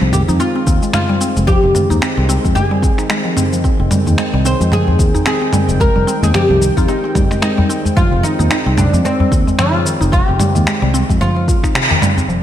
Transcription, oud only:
0.13 G4
0.40 F4
0.94 F4
1.47 G4
2.55 G#4
4.46 C5
4.73 G#4
5.27 G#4
5.81 A#4
6.23 G#4
6.35 G4
6.77 F4
6.88 D#4
7.42 D#4
7.97 F4
8.23 D#4
8.51 D#4
8.77 D4
9.05 C4
9.59 F4
10.13 G4
11.21 F4

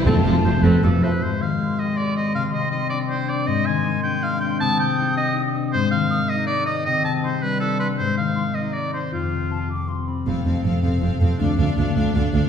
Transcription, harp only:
Already playing: F3 C4 A4
0.02 F5
1.21 G#2
1.41 D#3
1.59 G#4
1.78 G4
1.97 G#4
2.16 C4
2.35 C3
2.53 G3
2.72 D#4
2.92 D4
3.11 D#4
3.29 C4
3.47 G#2
3.67 D#3
3.86 D#4
4.05 D4
4.24 D#4
4.43 C4
4.62 C3
4.80 G3
4.99 D#4
5.17 D4
5.36 D#4
5.55 C4
5.74 G#2
5.93 D#3
6.12 D#4
6.30 D5
6.49 D#4
6.68 C4
6.86 C3
7.06 G3
7.24 D#4
7.44 D4
7.62 D#4
7.80 C4
8.00 G#2
8.18 D#3
8.37 D#4
8.55 D5
8.75 D#4
8.94 C4
9.12 F2
9.31 C3
9.51 F4
9.70 E4
9.89 F4
10.08 C4
10.26 F2
10.46 C4
10.64 A4
10.84 C5
11.02 F5
11.21 C5
11.40 D3
11.59 D4
11.78 A4
11.96 D5
12.16 F5
12.34 D5

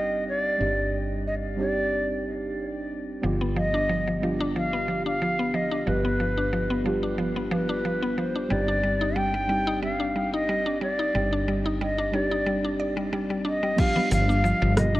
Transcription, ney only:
Already playing: D#5
0.28 D5
1.27 D#5
1.59 D5
3.56 D#5
4.56 F5
5.07 F5
5.54 D#5
5.87 B4
7.52 B4
8.18 C5
8.51 D5
9.17 G5
9.84 F5
10.34 D#5
10.82 D5
11.81 D#5
12.14 D5
13.47 D#5
13.79 F5
14.13 F5
14.77 D#5

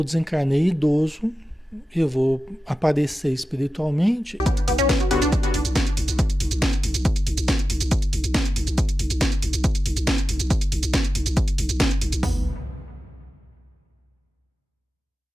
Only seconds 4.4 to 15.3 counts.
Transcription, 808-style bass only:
4.68 B1
4.79 B1
5.11 B1
5.22 B1
5.54 B1
5.65 B1
5.97 B1
6.08 B1
6.40 B1
6.51 B1
6.84 B1
6.94 B1
7.27 B1
7.38 B1
7.70 B1
7.81 B1
8.13 B1
8.24 B1
8.56 B1
8.67 B1
8.99 B1
9.10 B1
9.42 B1
9.53 B1
9.86 B1
9.97 B1
10.29 B1
10.40 B1
10.72 B1
10.83 B1
11.15 B1
11.26 B1
11.58 B1
11.69 B1
12.01 B1
12.12 B1

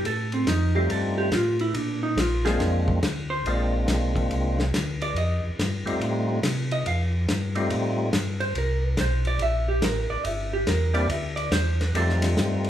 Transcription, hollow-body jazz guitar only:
0.06 A4
0.34 C4
0.48 D#4
0.75 G4
0.91 A4
1.18 G4
1.34 F4
1.61 E4
1.76 D4
2.03 D#4
2.19 F4
2.45 G#4
3.30 C5
3.48 D5
5.02 D5
5.18 D#5
6.72 D#5
6.87 F5
8.40 C5
8.58 A#4
8.85 B4
9.01 C5
9.27 D5
9.42 E5
9.68 G4
9.85 A#4
10.10 D5
10.26 E5
10.53 G4
10.68 A#4
10.94 D5
11.11 E5
11.36 D5
11.52 C5
11.80 B4
11.96 A4

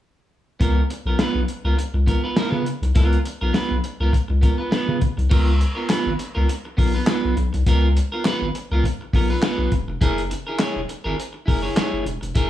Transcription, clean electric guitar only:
0.60 B3 F4 A#4
0.90 muted clean electric guitar stroke
1.07 B3 F4 A#4
1.20 B3 F4 B4
1.49 muted clean electric guitar stroke
1.65 B3 F4 A#4
1.77 muted clean electric guitar stroke
1.94 muted clean electric guitar stroke
2.06 B3 F4 A#4
2.24 B3 F4 B4
2.37 A#3 E4 A#4
2.49 B3 F4 B4
2.66 muted clean electric guitar stroke
2.83 muted clean electric guitar stroke
2.95 B3 F4 A#4
3.26 muted clean electric guitar stroke
3.41 B3 F4 A#4
3.53 B3 F4 B4
3.84 muted clean electric guitar stroke
4.01 B3 F4 A#4
4.13 muted clean electric guitar stroke
4.28 muted clean electric guitar stroke
4.41 B3 F4 A#4
4.58 B3 F4 B4
4.71 B3 F4 B4
5.01 muted clean electric guitar stroke
5.17 muted clean electric guitar stroke
5.30 B3 F4 A#4
5.59 muted clean electric guitar stroke
5.75 B3 F4 A#4
5.89 B3 F4 B4
6.19 muted clean electric guitar stroke
6.35 B3 F4 A#4
6.49 muted clean electric guitar stroke
6.65 muted clean electric guitar stroke
6.77 B3 F4 A#4
6.94 B3 F4 B4
7.07 B3 F4 B4
7.36 muted clean electric guitar stroke
7.53 muted clean electric guitar stroke
7.67 B3 F4 A#4
7.96 muted clean electric guitar stroke
8.12 B3 F4 A#4
8.25 B3 F4 B4
8.55 muted clean electric guitar stroke
8.72 B3 F4 A#4
8.85 muted clean electric guitar stroke
9.01 muted clean electric guitar stroke
9.13 B3 F4 A#4
9.30 B3 F4 B4
9.42 B3 F4 B4
9.72 muted clean electric guitar stroke
9.88 muted clean electric guitar stroke
10.01 E4 G#4 A#4
10.30 muted clean electric guitar stroke
10.47 E4 G#4 A#4
10.59 E4 G#4 C#5
10.89 muted clean electric guitar stroke
11.04 E4 G#4 A#4
11.16 muted clean electric guitar stroke
11.33 muted clean electric guitar stroke
11.46 E4 G#4 A#4
11.63 E4 G#4 C#5
11.76 E4 G#4 C#5
12.06 muted clean electric guitar stroke
12.21 muted clean electric guitar stroke
12.35 E4 G#4 A#4

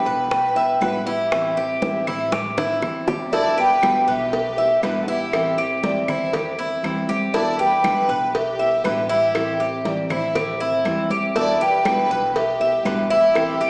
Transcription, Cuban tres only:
0.06 B4
0.56 E5
0.81 B4
1.07 E4
1.57 G4
2.07 E4
2.33 G4
2.58 E4
3.08 G4
3.33 E4
3.58 G4
4.08 B4
4.58 E5
4.83 B4
5.08 E4
5.58 G4
6.08 E4
6.34 G4
6.59 E4
7.09 G4
7.34 E4
7.59 G4
8.09 B4
8.59 E5
8.84 B4
9.09 E4
9.60 G4
10.10 E4
10.35 G4
10.60 E4
11.11 G4
11.36 E4
11.61 G4
12.11 B4
12.61 E5
12.85 B4
13.10 E4
13.61 G4

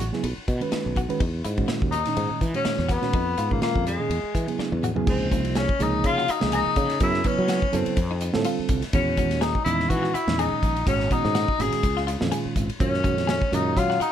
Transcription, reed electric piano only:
0.12 C#3 F#3 B3 E4 G#4
0.60 D#3 G#3 C#4 F#4 B4
1.08 D#3 G#3 C#4 F#4 B4
1.57 A#2 D#3 G#3 C#4 F#4
2.06 A#2 D#3 G#3 C#4 D#4
2.53 A#2 D#3 G#3 C#4 F#4
3.01 A#2 D#3 G#3 C#4 F#4
3.50 A#2 D#3 G#3 C#4 F4
3.98 A#2 D#3 G#3 C#4 G#4
4.47 C#3 F#3 B3 E4 G#4
4.95 C#3 F#3 B3 E4 G#4
5.06 C3 F3 A#3 D#4 G#4
5.31 C3 F3 A#3 D#4 F4
5.79 C3 F3 A#3 D#4 G#4
6.40 C3 F3 A#3 D#4 G#4
7.00 C#3 F#3 B3 E4 G#4
7.24 C#3 F#3 B3 E4 B4
7.71 C#3 F#3 B3 E4 A4
8.32 D3 G3 C4 F4 A4
8.94 A#2 D#3 G#3 C#4 F#4
9.18 A#2 D#3 G#3 C#4 F#4
9.65 A#2 D#3 G#3 C#4 D#4
10.27 A#2 D#3 G#3 C#4 D#4
10.86 A#2 D#3 G#3 C#4 F#4
11.10 A#2 D#3 G#3 C#4 F#4
11.58 A#2 D#3 G#3 C#4 F#4
12.20 A#2 D#3 G#3 C#4 F4
12.79 A#2 D#3 G#3 C#4 F4
13.04 A#2 D#3 G#3 C#4 F#4
13.52 A#2 D#3 G#3 C#4 F4

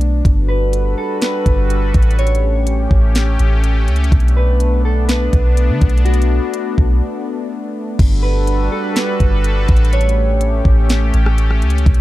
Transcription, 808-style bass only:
Already playing: B1
0.25 G1
1.46 G1
1.95 A1
2.91 A1
3.39 A1
3.88 C#2
4.12 B1
5.33 B1
5.69 D3
5.82 B1
6.78 B1
7.99 G1
9.20 G1
9.69 A1
10.65 A1
11.14 A1
11.62 C#2
11.86 B1

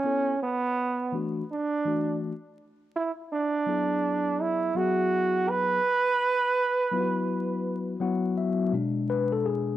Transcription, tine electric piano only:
0.04 B3 E4 A4 C#5
1.12 E3 A3 D4 F#4
1.85 E3 A3 D4 F#4
3.66 F#3 B3 E4 G#4
4.75 F#3 B3 E4 G#4
6.91 F#3 B3 E4 F4
7.00 F#4
8.00 F#3 B3 E4 F#4 F#5
8.37 E5
8.72 B2 G#3 D4
9.10 B4
9.32 A4
9.46 G#4

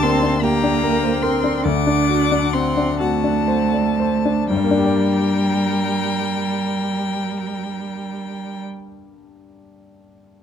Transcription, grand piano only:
Already playing: D2 D4 G4
0.03 A#3
0.23 D4
0.44 G4
0.64 D4
0.84 A#4
1.04 C5
1.23 A#4
1.44 D4
1.65 D2
1.87 D4
2.09 F#4
2.32 D4
2.54 C4
2.77 D4
3.00 F#4
3.24 D4
3.48 C5
3.73 D5
4.00 C5
4.25 D4
4.50 G2
4.57 G3
4.64 A#3
4.71 D4
4.78 G4
4.85 D5

